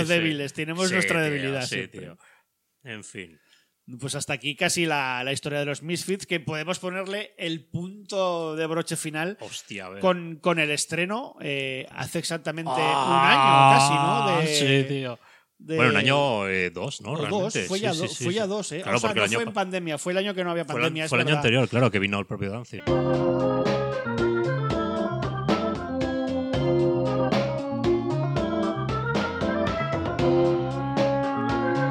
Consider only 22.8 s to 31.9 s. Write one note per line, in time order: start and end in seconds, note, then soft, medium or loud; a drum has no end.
22.87 23.20 C#2 loud
22.87 23.61 F3 medium
22.87 23.62 C4 soft
22.87 23.62 D#4 medium
22.87 23.34 F4 medium
22.87 23.14 G4 medium
22.87 kick loud
22.87 closed hi-hat medium
23.13 23.38 F4 medium
23.13 snare soft
23.13 closed hi-hat medium
23.27 23.60 C2 medium
23.40 23.94 G#4 loud
23.40 closed hi-hat medium
23.65 23.88 C2 medium
23.65 24.12 C#4 medium
23.65 snare medium
23.65 closed hi-hat medium
23.92 24.04 C5 medium
23.92 snare soft
23.92 closed hi-hat medium
24.05 24.38 A#2 loud
24.05 24.46 A#4 medium
24.18 24.41 F4 medium
24.18 kick medium
24.18 closed hi-hat medium
24.44 24.67 C#3 medium
24.44 24.67 D#4 medium
24.44 24.58 C5 medium
24.44 closed hi-hat medium
24.58 24.94 A4 loud
24.70 25.06 G3 medium
24.70 25.06 A3 soft
24.70 25.17 E4 medium
24.70 25.06 E4 medium
24.70 kick loud
24.70 closed hi-hat medium
24.96 25.24 F4 medium
24.96 closed hi-hat medium
25.10 25.49 C2 medium
25.22 25.51 G4 medium
25.22 kick medium
25.22 closed hi-hat medium
25.49 25.82 F2 medium
25.49 25.73 G3 soft
25.49 25.73 A3 soft
25.49 25.95 C4 medium
25.49 25.74 E4 medium
25.49 25.74 A4 medium
25.49 snare loud
25.49 closed hi-hat medium
25.75 25.89 F4 medium
25.75 kick medium
25.75 closed hi-hat medium
25.88 26.11 F2 medium
25.88 26.53 C4 medium
26.01 26.24 E4 medium
26.01 kick medium
26.01 closed hi-hat medium
26.27 26.39 F2 loud
26.27 26.51 D4 medium
26.27 closed hi-hat medium
26.53 26.87 C#2 loud
26.53 27.28 F3 medium
26.53 27.29 C4 soft
26.53 27.29 D#4 medium
26.53 27.00 F4 medium
26.53 kick loud
26.53 closed hi-hat medium
26.79 closed hi-hat medium
26.93 27.26 C2 medium
27.05 27.18 G#4 medium
27.05 snare soft
27.05 closed hi-hat medium
27.19 27.33 G4 medium
27.32 27.54 C2 medium
27.32 27.78 C#4 medium
27.32 27.44 F4 medium
27.32 snare loud
27.32 closed hi-hat medium
27.45 27.59 D#4 medium
27.58 28.12 C#4 medium
27.58 closed hi-hat medium
27.71 28.04 A#2 medium
27.84 28.07 F4 medium
27.84 kick loud
27.84 snare soft
27.84 closed hi-hat medium
28.10 28.32 C#3 medium
28.10 28.22 D#4 medium
28.10 28.34 D#4 medium
28.10 closed hi-hat medium
28.23 28.64 F4 loud
28.35 28.70 G3 medium
28.35 28.71 A3 medium
28.35 28.71 E4 medium
28.35 28.83 E4 medium
28.35 kick loud
28.35 closed hi-hat medium
28.63 28.89 G4 medium
28.63 closed hi-hat medium
28.75 29.15 C2 medium
28.89 29.02 A4 medium
28.89 kick medium
28.89 snare soft
28.89 closed hi-hat medium
29.03 29.39 A#4 loud
29.14 29.48 F2 medium
29.14 29.61 C4 medium
29.14 snare medium
29.14 closed hi-hat medium
29.41 29.64 G3 soft
29.41 29.65 A3 soft
29.41 29.65 E4 soft
29.41 29.53 C5 medium
29.41 kick medium
29.41 snare soft
29.41 closed hi-hat medium
29.54 29.76 F2 medium
29.54 29.68 D5 medium
29.67 29.90 E4 medium
29.67 29.94 E5 medium
29.67 kick loud
29.67 snare medium
29.80 high tom medium
29.92 30.04 E2 loud
29.92 30.16 D4 medium
29.92 30.05 E4 medium
29.92 mid tom medium
30.06 30.80 F4 loud
30.06 floor tom medium
30.18 30.52 C#2 medium
30.18 30.53 F3 medium
30.18 30.54 C4 soft
30.18 30.73 C4 medium
30.18 30.54 D#4 medium
30.18 30.65 F4 medium
30.18 kick loud
30.18 closed hi-hat medium
30.18 crash medium
30.45 snare soft
30.45 closed hi-hat medium
30.58 30.91 C2 medium
30.71 31.90 C#4 loud
30.71 closed hi-hat medium
30.97 31.19 C2 medium
30.97 31.43 C#4 medium
30.97 snare medium
30.97 closed hi-hat medium
31.23 31.35 G4 medium
31.23 snare soft
31.23 closed hi-hat medium
31.36 31.69 A#2 medium
31.36 31.47 G#4 medium
31.46 31.72 F4 medium
31.46 31.50 A4 medium
31.46 31.56 A#4 medium
31.46 kick loud
31.46 snare soft
31.46 closed hi-hat medium
31.63 31.89 C5 medium
31.75 31.90 C#3 medium
31.75 31.90 D#4 medium
31.75 snare soft
31.75 closed hi-hat medium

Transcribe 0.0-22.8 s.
débiles, tenemos Sí, nuestra tío, debilidad. Sí, siempre. tío. En fin. Pues hasta aquí casi la, la historia de los Misfits, que podemos ponerle el punto de broche final Hostia, con, con el estreno eh, hace exactamente Ah, un año casi, ¿no? De, Sí, tío. De- Bueno, un año eh, dos, ¿no? o dos, fue ya, sí, do- sí, fue sí. ya dos, ¿eh? Claro, o sea, no el año fue en pa- pandemia, fue el año que no había fue el- pandemia. fue el es año anterior, claro, que vino el propio Danzig.